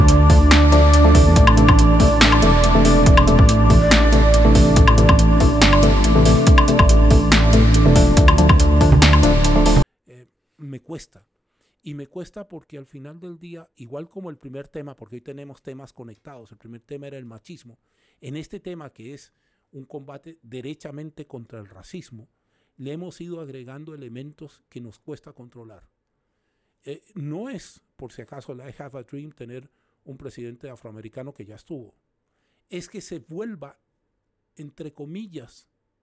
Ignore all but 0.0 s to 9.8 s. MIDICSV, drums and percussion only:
0, 0, Header, 1, 2, 480
1, 0, Start_track
1, 0, Tempo, 425532
1, 1535, Time_signature, 4, 2, 24, 8
1, 11083, End_track
2, 0, Start_track
2, 0, Title_t, "Drums"
2, 95, Note_on_c, 9, 42, 82
2, 208, Note_off_c, 9, 42, 0
2, 335, Note_on_c, 9, 46, 57
2, 336, Note_on_c, 9, 36, 70
2, 448, Note_off_c, 9, 46, 0
2, 449, Note_off_c, 9, 36, 0
2, 576, Note_on_c, 9, 38, 124
2, 576, Note_on_c, 9, 42, 82
2, 689, Note_off_c, 9, 38, 0
2, 689, Note_off_c, 9, 42, 0
2, 816, Note_on_c, 9, 42, 53
2, 928, Note_off_c, 9, 42, 0
2, 1055, Note_on_c, 9, 42, 82
2, 1168, Note_off_c, 9, 42, 0
2, 1295, Note_on_c, 9, 46, 84
2, 1297, Note_on_c, 9, 36, 62
2, 1408, Note_off_c, 9, 46, 0
2, 1410, Note_off_c, 9, 36, 0
2, 1536, Note_on_c, 9, 42, 72
2, 1537, Note_on_c, 9, 36, 115
2, 1648, Note_off_c, 9, 42, 0
2, 1650, Note_off_c, 9, 36, 0
2, 1661, Note_on_c, 9, 77, 85
2, 1774, Note_off_c, 9, 77, 0
2, 1775, Note_on_c, 9, 42, 49
2, 1888, Note_off_c, 9, 42, 0
2, 1901, Note_on_c, 9, 77, 65
2, 1903, Note_on_c, 9, 36, 105
2, 2014, Note_off_c, 9, 77, 0
2, 2016, Note_off_c, 9, 36, 0
2, 2016, Note_on_c, 9, 42, 76
2, 2129, Note_off_c, 9, 42, 0
2, 2254, Note_on_c, 9, 46, 60
2, 2257, Note_on_c, 9, 36, 64
2, 2367, Note_off_c, 9, 46, 0
2, 2370, Note_off_c, 9, 36, 0
2, 2494, Note_on_c, 9, 38, 125
2, 2494, Note_on_c, 9, 42, 77
2, 2607, Note_off_c, 9, 38, 0
2, 2607, Note_off_c, 9, 42, 0
2, 2620, Note_on_c, 9, 77, 67
2, 2733, Note_off_c, 9, 77, 0
2, 2734, Note_on_c, 9, 42, 52
2, 2846, Note_off_c, 9, 42, 0
2, 2974, Note_on_c, 9, 42, 78
2, 3087, Note_off_c, 9, 42, 0
2, 3215, Note_on_c, 9, 46, 89
2, 3327, Note_off_c, 9, 46, 0
2, 3455, Note_on_c, 9, 42, 73
2, 3456, Note_on_c, 9, 36, 120
2, 3568, Note_off_c, 9, 42, 0
2, 3569, Note_off_c, 9, 36, 0
2, 3580, Note_on_c, 9, 77, 82
2, 3693, Note_off_c, 9, 77, 0
2, 3695, Note_on_c, 9, 42, 53
2, 3808, Note_off_c, 9, 42, 0
2, 3822, Note_on_c, 9, 36, 98
2, 3934, Note_off_c, 9, 36, 0
2, 3935, Note_on_c, 9, 42, 80
2, 4047, Note_off_c, 9, 42, 0
2, 4174, Note_on_c, 9, 46, 59
2, 4175, Note_on_c, 9, 36, 64
2, 4287, Note_off_c, 9, 46, 0
2, 4288, Note_off_c, 9, 36, 0
2, 4414, Note_on_c, 9, 38, 115
2, 4414, Note_on_c, 9, 42, 82
2, 4527, Note_off_c, 9, 38, 0
2, 4527, Note_off_c, 9, 42, 0
2, 4653, Note_on_c, 9, 42, 51
2, 4766, Note_off_c, 9, 42, 0
2, 4894, Note_on_c, 9, 42, 77
2, 5007, Note_off_c, 9, 42, 0
2, 5133, Note_on_c, 9, 46, 87
2, 5136, Note_on_c, 9, 36, 61
2, 5246, Note_off_c, 9, 46, 0
2, 5248, Note_off_c, 9, 36, 0
2, 5373, Note_on_c, 9, 42, 76
2, 5376, Note_on_c, 9, 36, 114
2, 5486, Note_off_c, 9, 42, 0
2, 5489, Note_off_c, 9, 36, 0
2, 5499, Note_on_c, 9, 77, 78
2, 5612, Note_off_c, 9, 77, 0
2, 5615, Note_on_c, 9, 42, 54
2, 5728, Note_off_c, 9, 42, 0
2, 5740, Note_on_c, 9, 77, 66
2, 5743, Note_on_c, 9, 36, 101
2, 5853, Note_off_c, 9, 77, 0
2, 5853, Note_on_c, 9, 42, 80
2, 5855, Note_off_c, 9, 36, 0
2, 5966, Note_off_c, 9, 42, 0
2, 6094, Note_on_c, 9, 46, 62
2, 6097, Note_on_c, 9, 36, 66
2, 6207, Note_off_c, 9, 46, 0
2, 6210, Note_off_c, 9, 36, 0
2, 6334, Note_on_c, 9, 38, 121
2, 6334, Note_on_c, 9, 42, 80
2, 6447, Note_off_c, 9, 38, 0
2, 6447, Note_off_c, 9, 42, 0
2, 6461, Note_on_c, 9, 77, 62
2, 6574, Note_off_c, 9, 77, 0
2, 6575, Note_on_c, 9, 42, 54
2, 6688, Note_off_c, 9, 42, 0
2, 6814, Note_on_c, 9, 42, 83
2, 6927, Note_off_c, 9, 42, 0
2, 7055, Note_on_c, 9, 46, 94
2, 7168, Note_off_c, 9, 46, 0
2, 7294, Note_on_c, 9, 42, 79
2, 7298, Note_on_c, 9, 36, 115
2, 7407, Note_off_c, 9, 42, 0
2, 7411, Note_off_c, 9, 36, 0
2, 7420, Note_on_c, 9, 77, 75
2, 7533, Note_off_c, 9, 77, 0
2, 7534, Note_on_c, 9, 42, 54
2, 7647, Note_off_c, 9, 42, 0
2, 7660, Note_on_c, 9, 77, 61
2, 7664, Note_on_c, 9, 36, 98
2, 7773, Note_off_c, 9, 77, 0
2, 7775, Note_on_c, 9, 42, 83
2, 7776, Note_off_c, 9, 36, 0
2, 7888, Note_off_c, 9, 42, 0
2, 8014, Note_on_c, 9, 46, 63
2, 8018, Note_on_c, 9, 36, 65
2, 8127, Note_off_c, 9, 46, 0
2, 8131, Note_off_c, 9, 36, 0
2, 8254, Note_on_c, 9, 38, 117
2, 8254, Note_on_c, 9, 42, 83
2, 8367, Note_off_c, 9, 38, 0
2, 8367, Note_off_c, 9, 42, 0
2, 8494, Note_on_c, 9, 42, 56
2, 8607, Note_off_c, 9, 42, 0
2, 8734, Note_on_c, 9, 42, 83
2, 8847, Note_off_c, 9, 42, 0
2, 8975, Note_on_c, 9, 46, 95
2, 8977, Note_on_c, 9, 36, 60
2, 9088, Note_off_c, 9, 46, 0
2, 9090, Note_off_c, 9, 36, 0
2, 9214, Note_on_c, 9, 42, 84
2, 9217, Note_on_c, 9, 36, 118
2, 9327, Note_off_c, 9, 42, 0
2, 9330, Note_off_c, 9, 36, 0
2, 9341, Note_on_c, 9, 77, 77
2, 9454, Note_off_c, 9, 77, 0
2, 9455, Note_on_c, 9, 42, 59
2, 9459, Note_on_c, 9, 63, 65
2, 9568, Note_off_c, 9, 42, 0
2, 9572, Note_off_c, 9, 63, 0
2, 9581, Note_on_c, 9, 77, 60
2, 9582, Note_on_c, 9, 36, 108
2, 9694, Note_off_c, 9, 77, 0
2, 9695, Note_off_c, 9, 36, 0
2, 9696, Note_on_c, 9, 42, 84
2, 9809, Note_off_c, 9, 42, 0
2, 9936, Note_on_c, 9, 36, 64
2, 9936, Note_on_c, 9, 46, 62
2, 10048, Note_off_c, 9, 46, 0
2, 10049, Note_off_c, 9, 36, 0
2, 10063, Note_on_c, 9, 64, 82
2, 10175, Note_on_c, 9, 38, 127
2, 10175, Note_on_c, 9, 42, 82
2, 10176, Note_off_c, 9, 64, 0
2, 10287, Note_off_c, 9, 38, 0
2, 10287, Note_off_c, 9, 42, 0
2, 10301, Note_on_c, 9, 77, 58
2, 10414, Note_off_c, 9, 77, 0
2, 10415, Note_on_c, 9, 42, 55
2, 10528, Note_off_c, 9, 42, 0
2, 10654, Note_on_c, 9, 42, 85
2, 10766, Note_off_c, 9, 42, 0
2, 10894, Note_on_c, 9, 46, 88
2, 11007, Note_off_c, 9, 46, 0
2, 11014, Note_on_c, 9, 64, 78
2, 11083, Note_off_c, 9, 64, 0
2, 11083, End_track
0, 0, End_of_file